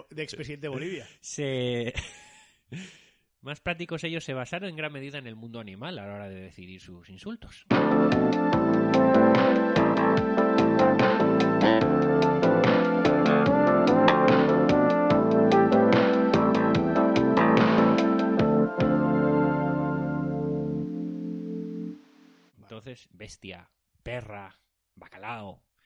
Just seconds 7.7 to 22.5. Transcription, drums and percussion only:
7.71 snare, closed hi-hat
7.91 closed hi-hat
8.12 kick, closed hi-hat
8.33 closed hi-hat
8.53 kick, closed hi-hat
8.74 closed hi-hat
8.94 closed hi-hat
9.14 closed hi-hat
9.35 snare, closed hi-hat
9.56 closed hi-hat
9.76 kick, closed hi-hat
9.97 closed hi-hat
10.17 kick, closed hi-hat
10.38 closed hi-hat
10.58 kick, closed hi-hat
10.79 closed hi-hat
10.99 snare, closed hi-hat
11.20 closed hi-hat
11.40 closed hi-hat
11.61 closed hi-hat
11.82 kick, closed hi-hat
12.02 closed hi-hat
12.23 closed hi-hat
12.43 closed hi-hat
12.64 snare, closed hi-hat
12.85 closed hi-hat
13.05 kick, closed hi-hat
13.26 closed hi-hat
13.46 kick, closed hi-hat
13.67 closed hi-hat
13.87 closed hi-hat
14.08 closed hi-hat
14.28 snare, closed hi-hat
14.49 closed hi-hat
14.69 kick, closed hi-hat
14.90 closed hi-hat
15.10 kick, closed hi-hat
15.31 closed hi-hat
15.52 closed hi-hat
15.72 closed hi-hat
15.93 snare, closed hi-hat
16.13 closed hi-hat
16.34 kick, closed hi-hat
16.55 closed hi-hat
16.74 kick, closed hi-hat
16.96 closed hi-hat
17.16 kick, closed hi-hat
17.37 closed hi-hat
17.57 snare, closed hi-hat
17.78 closed hi-hat
17.98 closed hi-hat
18.19 closed hi-hat
18.39 kick
18.80 kick

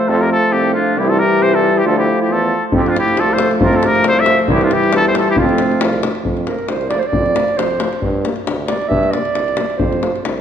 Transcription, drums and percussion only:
2.72 davul low
2.86 davul high
2.96 davul high
3.08 davul high
3.17 davul high
3.29 davul high
3.38 davul high
3.51 davul high
3.61 davul low
3.73 davul high
3.83 davul high
3.95 davul high
4.04 davul high
4.17 davul high
4.26 davul high
4.39 davul high
4.48 davul low
4.61 davul high
4.71 davul high
4.84 davul high
4.93 davul high
5.05 davul high
5.15 davul high
5.28 davul high
5.36 davul low
5.49 davul high
5.58 davul high
5.71 davul high
5.81 davul high
5.93 davul high
6.03 davul high
6.15 davul high
6.25 davul low
6.37 davul high
6.47 davul high
6.59 davul high
6.68 davul high
6.81 davul high
6.91 davul high
7.03 davul high
7.13 davul low
7.26 davul high
7.36 davul high
7.48 davul high
7.59 davul high
7.71 davul high
7.80 davul high
7.93 davul high
8.02 davul low
8.25 davul high
8.36 davul high
8.47 davul high
8.68 davul high
8.81 davul high
8.91 davul low
9.03 davul high
9.13 davul high
9.25 davul high
9.35 davul high
9.48 davul high
9.57 davul high
9.70 davul high
9.80 davul low
9.93 davul high
10.03 davul high
10.16 davul high
10.25 davul high
10.38 davul high

